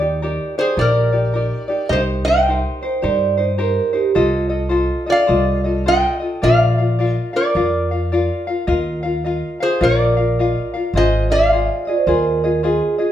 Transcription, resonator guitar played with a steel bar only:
0.59 G#4 C5
0.79 A#4 D5
1.89 C5 D#5
2.25 D#5 G5
5.10 D5 F5
5.88 D#5 G5
6.43 D5 F5
7.12 D#5
7.36 A#4 D5
9.63 G#4 C5
9.83 A#4 D5
10.97 C5 D#5
11.32 D5 F5

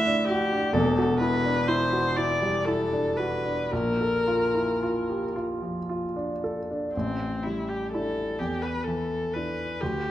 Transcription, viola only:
Already playing: E5
0.28 G4
0.73 A4
1.20 B4
1.67 C5
2.16 D5
2.65 A4
3.17 B4
3.71 A#4
6.94 C4
7.43 E4
7.69 G4
7.92 A4
8.39 G4
8.62 B4
8.84 A4
9.34 B4
9.80 G4

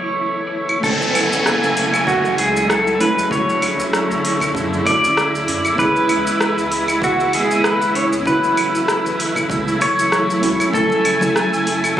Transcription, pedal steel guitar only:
Already playing: C#5
0.84 A4
2.08 F#4
2.39 G#4
2.70 A4
3.01 B4
3.32 C#5
4.87 D5
5.79 B4
7.04 F#4
7.35 G#4
7.66 B4
7.96 C#5
8.27 B4
9.82 C#5
10.74 A4

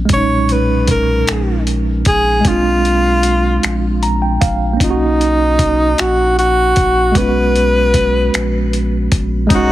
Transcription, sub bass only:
0.10 B1
1.30 A#1
2.07 A#1
2.46 B1
3.64 A#1
4.43 A#1
4.81 B1
6.00 A#1
6.78 A#1
7.16 B1
8.35 A#1
9.13 A#1
9.51 B1

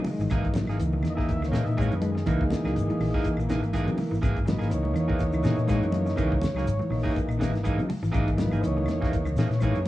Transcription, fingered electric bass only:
0.18 G#1
0.31 G#1
0.67 G#1
0.79 C#2
1.04 E2
1.42 C#2
1.52 A#2
1.66 A#2
1.90 F#2
2.27 C#2
2.64 C#2
2.75 G#1
2.99 A#1
3.25 muted fingered electric bass stroke
3.37 A#1
3.62 G#1
3.87 C#3
4.11 G#1
4.23 G#1
4.60 G#1
4.70 C#2
4.94 E2
5.32 C#2
5.43 A#2
5.57 A#2
5.81 F#2
6.18 C#2
6.54 C#2
6.65 G#1
6.90 A#1
7.16 muted fingered electric bass stroke
7.28 A#1
7.53 G#1
7.77 C#3
8.02 G#1
8.15 G#1
8.52 G#1
8.63 C#2
8.87 E2
9.25 C#2
9.35 A#2
9.49 A#2
9.74 F#2

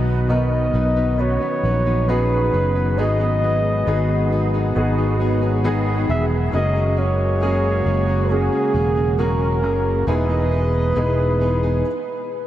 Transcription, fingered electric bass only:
Already playing: B1
0.74 B1
1.63 A#1
2.53 F#1
2.98 G#1
3.87 G#1
4.76 G#1
6.09 E1
6.53 F#1
7.86 F#1
8.74 E1
9.63 F#1
10.07 E1
10.97 E1

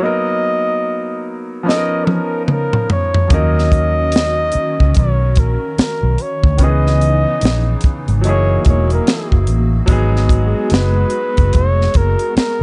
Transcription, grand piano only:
0.00 F#3 A#3 B3 D#4
0.06 A#4
1.63 F3 B3 C#4
1.68 D#4 A4
1.76 A#4
3.28 F3 A#3 C#4
3.32 F#3 D#4 A#4
6.58 D#3 B3 C#4
6.62 E3 D#4 G#4
8.21 F#3 A3 D#4
8.27 A#3 E4 G#4
9.86 F#3 G#3 B3
9.91 D#4 G#4

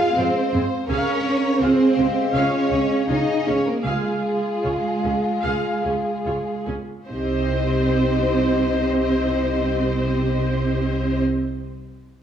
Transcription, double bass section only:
0.17 F2
0.53 F2
0.88 C#2
1.61 C#2
1.97 C#2
2.34 C#2
2.72 C#2
3.10 C#2
3.48 C#2
3.86 C#2
4.65 C#2
5.04 C#2
5.44 C#2
5.85 C#2
6.26 C#2
6.67 C#2
7.09 C2

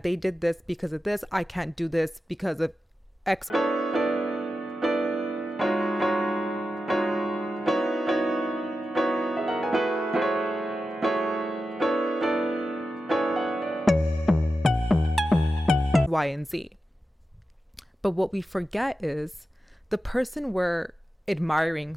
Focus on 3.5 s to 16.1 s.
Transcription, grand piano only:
3.53 B3 D4 E4 A4 C#5
3.93 B3 D4 E4 A4 D5
4.82 B3 D4 E4 A4 D5
5.59 G#3 D#4 F4 F#4 C#5
6.00 G#3 D#4 F4 F#4 C#5
6.88 G#3 D#4 F4 F#4 C#5
7.66 B3 D#4 E4 F#4 C#5
8.07 B3 D#4 E4 F#4 C#5
8.95 B3 D#4 E4 F#4 C#5
9.37 G#4 E5
9.48 A#4 F#5
9.63 B4 G#5
9.73 A3 E4 F#4 G#4 B4
10.14 A3 E4 F#4 G#4 C5
10.22 C#5
11.02 A3 E4 F#4 G#4 C#5
11.80 B3 D4 E4 A4 C#5
12.21 B3 D4 E4 A4 D5
13.09 B3 D4 E4 A4 C#5 G#5
13.36 F#5
13.62 D5

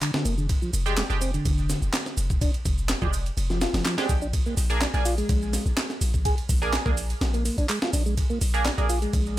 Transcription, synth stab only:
0.86 G#3 D4 G4
1.10 G#3 D4 G4
3.02 G#3 D4 G4
3.98 G#3 D4 G4
4.70 A#3 D4 G#4
4.94 A#3 D4 G#4
6.62 A#3 D4 G#4
6.86 A#3 D4 G#4
8.54 A#3 D4 G#4
8.78 A#3 D4 G#4

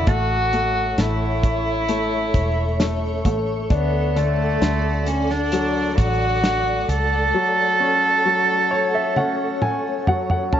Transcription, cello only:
Already playing: E4
0.09 F#4
1.00 E4
3.72 B3
4.17 A3
5.07 C#4
5.30 D4
5.97 F#4
6.88 A4

